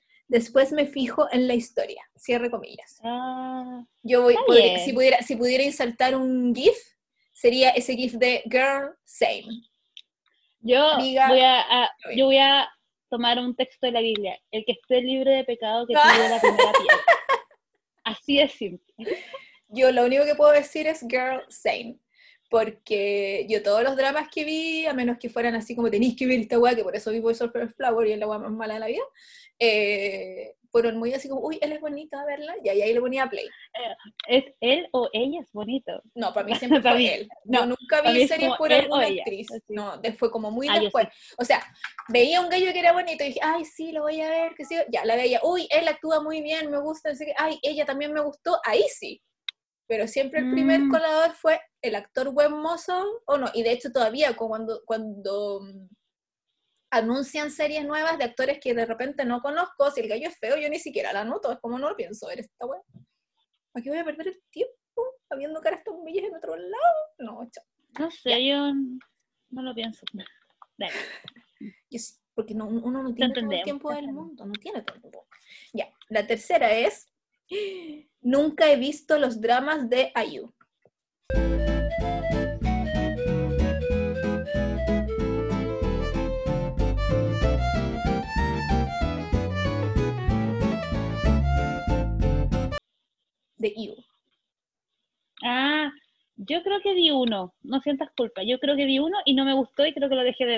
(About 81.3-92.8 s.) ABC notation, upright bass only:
X:1
M:4/4
L:1/8
Q:"Swing" 1/4=188
K:Am
V:1 name="Upright bass" clef=bass
A,,,4 G,,,2 A,,,2 | B,,,2 B,,,2 ^C,,2 ^D,,2 | E,,4 B,,,4 | A,,,4 E,,,4 |
[K:Dm] F,,,2 G,,,2 A,,,2 =B,,,2 | C,, z E,, z D,,2 C,, z | E,,2 ^F,,2 ^G,,2 =B,,2 | A,,2 E,,2 A,,,2 ^C,,2 |
D,, z A,,,2 F,,,2 G,,, z |]